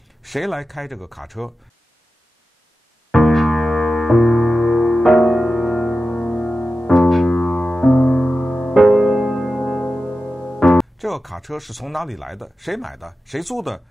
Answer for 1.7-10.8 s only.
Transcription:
3.14 D#2
4.10 A#2
5.05 A#3 F#4 D#5
6.90 F2
7.83 C3
8.76 G#3 G#4 C5
10.62 F2

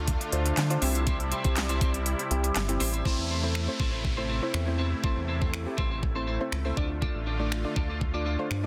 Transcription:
Already playing: D2 D3 A3 C4 D4 F4 A4
0.07 A3, muted clean electric guitar stroke, kick, closed hi-hat
0.21 D4, muted clean electric guitar stroke, closed hi-hat
0.32 D2 D4 F4 C5, closed hi-hat
0.45 A4, muted clean electric guitar stroke, closed hi-hat
0.57 D3 A3, muted clean electric guitar stroke, snare, clap, closed hi-hat
0.70 D4 F4 C5, muted clean electric guitar stroke, closed hi-hat
0.82 C2 C3 G3 C4 E4 G4 C5, open hi-hat
0.95 C4 E4 G4 C5, closed hi-hat
1.06 G3 C4 E4 G4 C5, kick, closed hi-hat
1.20 C4, muted clean electric guitar stroke, closed hi-hat
1.31 C4 E4 G4 C5, closed hi-hat
1.44 C2 C4 E4 G4 C5, kick, closed hi-hat
1.56 G3, muted clean electric guitar stroke, snare, clap, closed hi-hat
1.69 C4 E4 G4 C5, closed hi-hat
1.81 C4 E4 G4 C5, kick, closed hi-hat
1.94 G4, muted clean electric guitar stroke, closed hi-hat
2.06 G3, muted clean electric guitar stroke, closed hi-hat
2.19 C4, muted clean electric guitar stroke, closed hi-hat
2.31 C2 C4 E4 G4, closed hi-hat
2.44 G4, muted clean electric guitar stroke, closed hi-hat
2.55 G1 G3, muted clean electric guitar stroke, snare, clap, closed hi-hat
2.69 C4 E4 G4, muted clean electric guitar stroke, closed hi-hat
2.80 A1 C4 E4 G4 C5, open hi-hat
2.93 C4 E4 G4 C5, closed hi-hat
3.05 A1 C3 A3 C4 E4 A4 C5, kick, downlifter
3.18 E2
3.30 C4 E4 A4 C5
3.43 A3 C4 E4 A4 C5
3.55 finger snap
3.68 A3 C4 E4 C5, muted clean electric guitar stroke
3.79 A1 C4 E4 A4 C5, kick
3.92 C4 E4 A4 C5
4.04 muted clean electric guitar stroke, kick
4.17 A3 C4 E4 A4 C5
4.29 C4 E4 A4 C5
4.42 A3 C4 E4 C5, muted clean electric guitar stroke
4.54 E2, finger snap
4.67 A3 C4 E4 C5, muted clean electric guitar stroke
4.78 C4 E4 A4 C5
4.92 muted clean electric guitar stroke
5.03 A1 A3 C4 E4 A4 C5, kick
5.17 E2
5.28 C4 E4 A4 C5
5.41 A3 C4 E4 A4 C5, kick
5.53 finger snap, muted clean electric guitar stroke
5.66 A3 C4 E4 G4, muted clean electric guitar stroke
5.77 A1 C4 E4 A4 C5, kick
5.91 C4 E4 A4 C5
6.02 muted clean electric guitar stroke, kick
6.15 A3 C4 E4 A4 C5
6.27 C4 E4 A4 C5
6.40 A3 C4 E4 C5, muted clean electric guitar stroke
6.52 C#2, finger snap, muted clean electric guitar stroke
6.65 A3 C4 E4 A4 C5
6.77 D2 D3 A3 D4 F4 A4 D5, kick
6.90 muted clean electric guitar stroke
7.02 D4 F4 A4 D5, kick
7.15 A1
7.26 D4 F4 A4 D5
7.39 A3 D4 F4 A4 D5
7.51 finger snap, muted clean electric guitar stroke
7.64 A3 D4 F4 D5, muted clean electric guitar stroke
7.76 D2 D4 F4 A4 D5, kick
7.89 D4 F4 A4 D5
8.01 muted clean electric guitar stroke, kick
8.14 A3 D4 F4 A4 D5
8.25 D4 F4 A4 D5
8.39 A3 D4 F4 C5, muted clean electric guitar stroke
8.51 G2, finger snap
8.63 A3 D4, muted clean electric guitar stroke

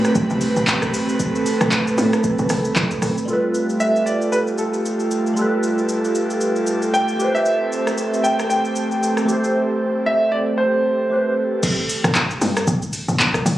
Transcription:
Already playing: A2 A3 C4 G4 B4
0.04 cross-stick, shaker
0.15 A1, kick, shaker
0.30 C2, shaker
0.41 open hi-hat, shaker
0.56 A1, shaker
0.67 kick, clap, shaker
0.82 kick, cross-stick, shaker
0.94 C2 A4, open hi-hat, shaker
1.09 shaker
1.19 kick, shaker
1.35 shaker
1.46 open hi-hat, shaker
1.61 A1, cross-stick, shaker
1.72 kick, clap, shaker
1.87 shaker
1.98 A2, open hi-hat, shaker
2.13 cross-stick, shaker
2.24 kick, shaker
2.38 A1, shaker
2.49 C2, cross-stick, open hi-hat, shaker
2.65 shaker
2.76 A1, kick, clap, shaker
2.91 kick, shaker
3.02 A1, cross-stick, open hi-hat, shaker
3.17 shaker
3.25 G3 A3 F4 G4 A4, shaker
3.30 A4 B4
3.54 shaker
3.69 shaker
3.80 E5, shaker
3.96 shaker
4.06 D5, shaker
4.22 shaker
4.32 B4, shaker
4.47 shaker
4.58 A4, shaker
4.74 shaker
4.85 shaker
5.00 shaker
5.11 shaker
5.26 shaker
5.34 G3 F4, shaker
5.39 A4 B4
5.63 shaker
5.78 shaker
5.89 shaker
6.04 shaker
6.15 shaker
6.30 shaker
6.41 shaker
6.56 shaker
6.67 shaker
6.82 shaker
6.94 G5, shaker
7.08 shaker
7.16 A3 C4 G4, shaker
7.22 B4 C5
7.35 E5, shaker
7.46 shaker
7.72 shaker
7.87 cross-stick, shaker
7.98 shaker
8.14 shaker
8.24 G5, shaker
8.39 cross-stick, shaker
8.50 G5, shaker
8.65 shaker
8.76 shaker
8.91 shaker
9.03 shaker
9.17 cross-stick, shaker
9.25 A3 G4, shaker
9.30 A4 C5
9.44 shaker
10.06 E5
10.32 D5
10.58 C5
11.10 A3 G4 B4 C5
11.63 kick, crash, shaker
11.89 open hi-hat, shaker
12.04 G1, cross-stick, shaker
12.15 kick, clap, shaker
12.31 shaker
12.41 G2, open hi-hat, shaker
12.56 cross-stick, shaker
12.67 G1, kick, shaker
12.82 A1, shaker
12.93 open hi-hat, shaker
13.08 G1, shaker
13.20 kick, clap, shaker
13.34 kick, cross-stick, shaker
13.46 B1, open hi-hat, shaker

